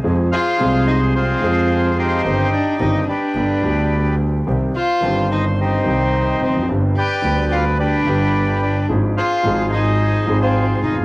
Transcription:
<<
  \new Staff \with { instrumentName = "Bandoneon" } { \time 4/4 \key c \minor \tempo 4 = 109 << { r8 f''4 ees''8 c''4. c''8~ | c''8 d''8 ees''8 d''2 r8 | r8 f''4 ees''8 c''4. c''8 | r8 g''4 f''8 d''4. d''8 |
r8 f''4 ees''4~ ees''16 c''8. ees''8 | } \\ { r8 <aes' c''>4. <f' aes'>4. <ees' g'>8~ | <ees' g'>4. <g' b'>2 r8 | r8 c''4. <ees' g'>2 | r8 <b' d''>4. <g' b'>2 |
r8 <aes' c''>4 <aes' c''>4~ <aes' c''>16 <f' aes'>4~ <f' aes'>16 | } >> }
  \new Staff \with { instrumentName = "Violin" } { \time 4/4 \key c \minor r8 f'4 ees'8 c'4. c'8~ | c'8 d'8 ees'8 d'2 r8 | r8 f'4 ees'8 c'4. c'8 | r8 g'4 f'8 d'4. d'8 |
r8 f'4 ees'4~ ees'16 c'8. ees'8 | }
  \new Staff \with { instrumentName = "Grand piano" } { \clef bass \time 4/4 \key c \minor << { <f, f aes c' aes'>8 r8 <c, c f aes c' aes'>4. <f, f aes c' aes'>4. | <g,, g, ees g c' g'>8 r8 <g,, g, ees g c' g'>8 r8 <g,, g, d g b g'>8 <d, d g b g'>4. | <c, c ees g c' g'>8 r8 <g,, g, ees g c' g'>4. <c, c ees g c' g'>4. | <g,, g, d g b g'>8 r8 <d, d g b g'>4. <g,, g, d g b g'>4. |
<aes,, aes, f aes c' aes'>8 r8 <aes,, aes, f aes c' aes'>4. <aes,, aes, f aes c' aes'>4. | } \\ { r1 | r1 | r2. r8 r32 e,32 f,32 fis,32 | r1 |
r2. r8 r32 e,32 f,32 r32 | } >> }
  \new Staff \with { instrumentName = "Double bass" } { \clef bass \time 4/4 \key c \minor f,8 r8 c,4. f,4. | g,,8 r8 g,,8 r8 g,,8 d,4. | c,8 r8 g,,4. c,4 f,,8 | g,,8 r8 d,4. g,,4. |
aes,,8 r8 aes,,4. aes,,4 f,,8 | }
>>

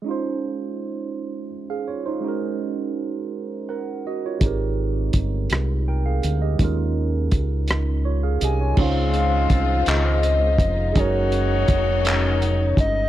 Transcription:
<<
  \new Staff \with { instrumentName = "Soft synth lead" } { \time 6/8 \key des \lydian \tempo 4. = 55 r2. | r2. | r2. | r2 r8 aes''8 |
f''4. ees''4. | des''2~ des''8 ees''8 | }
  \new Staff \with { instrumentName = "Tine electric piano" } { \time 6/8 \key des \lydian << { r2 r16 <aes' f''>16 <f' des''>16 <ees' c''>16~ | <ees' c''>16 r4. r16 <bes' ges''>8 <ges' ees''>16 <f' des''>16~ | <f' des''>16 r4. r16 <bes' g''>16 <aes' f''>8 <g' ees''>16~ | <g' ees''>16 r4. r16 <f' des''>16 <aes' f''>16 <g' ees''>16 <f' des''>16~ |
<f' des''>16 r2 r8. | r2. | } \\ { <aes des' ees' f' c''>2. | <aes des' ees' ges' bes'>2. | <aes c' ees' g' bes'>2. | <g aes des' ees' f' bes'>2. |
<aes des' ees' f' c''>2. | <aes des' ees' ges' bes'>2. | } >> }
  \new Staff \with { instrumentName = "Horn section" } { \time 6/8 \key des \lydian r2. | r2. | r2. | r2. |
<aes c' f'>2~ <aes c' f'>8 r8 | <des' ees' ges'>2~ <des' ees' ges'>8 r8 | }
  \new Staff \with { instrumentName = "String section" } { \time 6/8 \key des \lydian << { r2. | r2. | r2. | r2. |
<ees aes f' c''>2. | <des ges bes ges'>2. | } \\ { r2. | r2. | r2. | r2. |
ees'2.~ | ees'2. | } >> }
  \new Staff \with { instrumentName = "Fingered electric bass" } { \clef bass \time 6/8 \key des \lydian r2. | r2. | aes,,4 g,,8 c,4 d,8 | ees,4 des,4. c,8 |
des,4 c,8 des,4 f,,8 | ges,,4 f,,4. g,,8 | }
  \new DrumStaff \with { instrumentName = "Drums" } \drummode { \time 6/8 r4. r4. | r4. r4. | <hh bd>4 <hh bd>8 <hh ss>4 hh8 | <hh bd>4 <hh bd>8 <hh ss>4 hh8 |
<cymc bd>8 hh8 <hh bd>8 <hc hh>8 hh8 <hh bd>8 | <hh bd>8 hh8 <hh bd>8 <hc hh>8 hh8 <hh bd>8 | }
>>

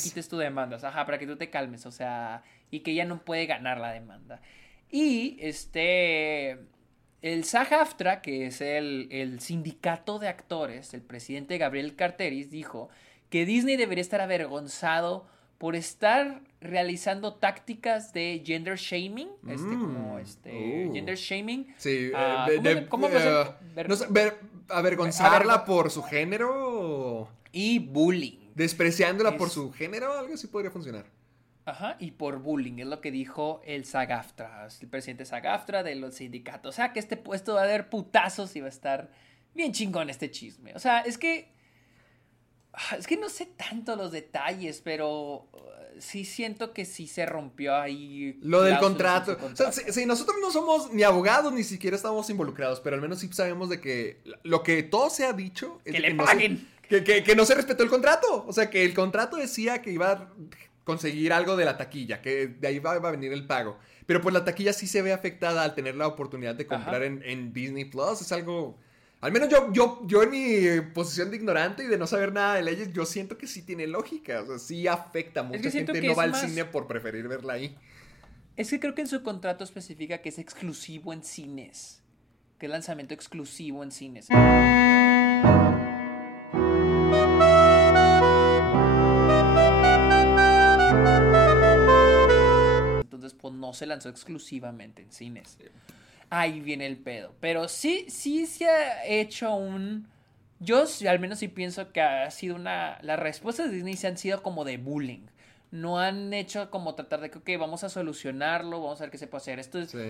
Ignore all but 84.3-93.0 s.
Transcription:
<<
  \new Staff \with { instrumentName = "Bandoneon" } { \time 4/4 \key b \mixolydian \tempo 4 = 110 r1 | \key e \minor r4 dis''8 e''4 fis''8 b'8. r16 | r4 dis''8 e''8 fis''8 g''8 g''8. fis''16~ | fis''16 fis''8 e''16 dis''16 e''8 c''8. b'4 r8 | }
  \new Staff \with { instrumentName = "Cello" } { \time 4/4 \key b \mixolydian b2. r4 | \key e \minor fis'1 | g'1 | a'1 | }
  \new Staff \with { instrumentName = "Bandoneon" } { \time 4/4 \key b \mixolydian <b dis' fis'>8 r4. <b dis' fis'>8 r4. | \key e \minor <b e' fis'>1 | <c' e' g'>1 | <c' a'>1 | }
  \new Staff \with { instrumentName = "Grand piano" } { \clef bass \time 4/4 \key b \mixolydian <b,, b, dis fis b fis'>8 r4. <fis,, fis, dis fis b fis'>8 r4. | \key e \minor <e, e fis b fis'>1 | <c, c e g c' g'>1 | <c, c a c' e'>1 | }
  \new Staff \with { instrumentName = "Double bass" } { \clef bass \time 4/4 \key b \mixolydian b,,8 r4. fis,,8 r4. | \key e \minor e,1 | c,1 | c,1 | }
>>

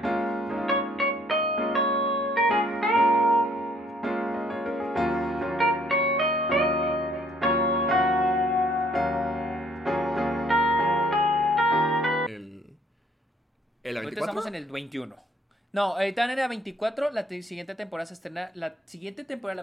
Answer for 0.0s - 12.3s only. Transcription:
<<
  \new Staff \with { instrumentName = "Clean electric guitar" } { \time 4/4 \key ees \minor \tempo 4 = 98 r4 des''8 des''8 ees''8. des''4 bes'16 | aes'8 bes'4 r2 r8 | r4 bes'8 des''8 ees''8 ees''4 r8 | des''8. ges'2~ ges'8. r8 |
r4 bes'4 aes'8. bes'8. ces''8 | }
  \new Staff \with { instrumentName = "Grand piano" } { \time 4/4 \key ees \minor r1 | r2. ees''16 <f' des''>16 <des' bes'>16 aes'16~ | aes'16 r2. r8. | r1 |
r1 | }
  \new Staff \with { instrumentName = "Grand piano" } { \time 4/4 \key ees \minor <aes bes des' f'>8 r16 <aes bes des' ees' f'>4. r16 <aes bes des' f'>4~ <aes bes des' f'>16 r16 | <aes bes des' f'>8 r16 <aes bes des' f'>4. r16 <aes bes des' f'>4~ <aes bes des' f'>16 r16 | <ees, ges bes des' f'>8 r16 <ees, ges bes des' f'>4. r16 <ees, ges bes des' f'>4~ <ees, ges bes des' f'>16 r16 | <ees, ges bes des' f'>8 r16 <ees, f ges bes des' f''>4. r16 <ees, ges bes des' f''>4~ <ees, ges bes des' f''>16 r16 |
<ees, ges bes des' f' aes'>8 <ees, ges bes des' f' aes'>8. r16 <ees, ges bes des' f' aes'>4. <ees bes des' f' g'>8. r16 | }
>>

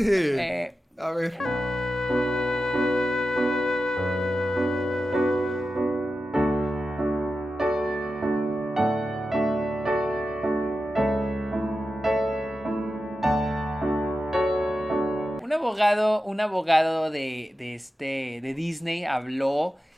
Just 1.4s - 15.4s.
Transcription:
<<
  \new Staff \with { instrumentName = "Oboe" } { \time 4/4 \key b \minor \tempo 4 = 51 b'2.~ b'8 r8 | \key d \major r1 | r1 | }
  \new Staff \with { instrumentName = "Grand piano" } { \time 4/4 \key b \minor << { r2. <d' fis' b'>4 | \key d \major <d' fis' a'>4 <fis' a' d''>4 <a' d'' fis''>8 e''8 <fis' a' d''>4 | <a' cis'' e''>4 <a' cis'' e''>4 <d'' fis'' a''>4 <fis' a' cis''>4 | } \\ { b,,8 <b d' fis'>8 <b d' fis'>8 <b d' fis'>8 fis,8 <b d' fis'>8 <b d'>8 <b d' fis'>8 | d,8 <a d' fis'>4 <a d' fis'>8 a,8 <a d' fis'>4 <a d' fis'>8 | cis,8 <a e'>4 <a e'>8 d,8 <a d' fis'>4 <a d' fis'>8 | } >> }
>>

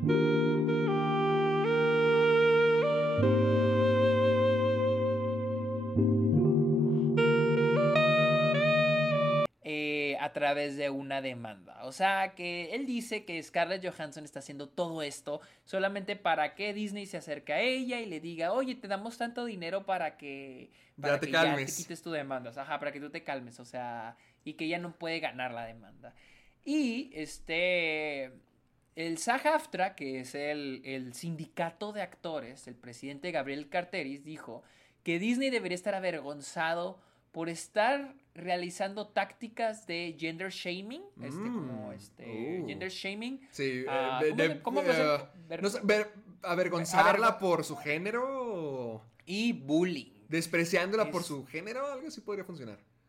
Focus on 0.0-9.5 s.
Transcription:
<<
  \new Staff \with { instrumentName = "Alto saxophone" } { \time 4/4 \key ees \major \tempo 4 = 76 bes'8. bes'16 g'4 bes'4. d''8 | c''2.~ c''8 r8 | r4 bes'8 bes'16 d''16 ees''8. ees''8. d''8 | }
  \new Staff \with { instrumentName = "Tine electric piano" } { \time 4/4 \key ees \major <ees bes d' f' ges' g'>1 | <aes, bes c' ees' g'>2.~ <aes, bes c' ees' g'>8 <aes, bes c' ees' g'>8 | <d ees bes f' ges' g'>1 | }
>>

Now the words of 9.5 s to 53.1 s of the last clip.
eh, a través de una demanda. O sea, que él dice que Scarlett Johansson está haciendo todo esto solamente para que Disney se acerque a ella y le diga, oye, te damos tanto dinero para que, para Ya te que calmes. ya te quites tu demanda. Ajá, para que tú te calmes. O sea, y que ella no puede ganar la demanda. Y este... El SAG-AFTRA, que es el, el sindicato de actores, el presidente Gabriel Carteris, dijo que Disney debería estar avergonzado por estar realizando tácticas de gender shaming, este, Mm, como este, uh. gender shaming. Sí, Ah, eh, ¿cómo de- se- cómo eh, se- ver- no sé, ver- avergonzarla Avergo- por su género. Y bullying. Despreciándola por su género, algo así podría funcionar.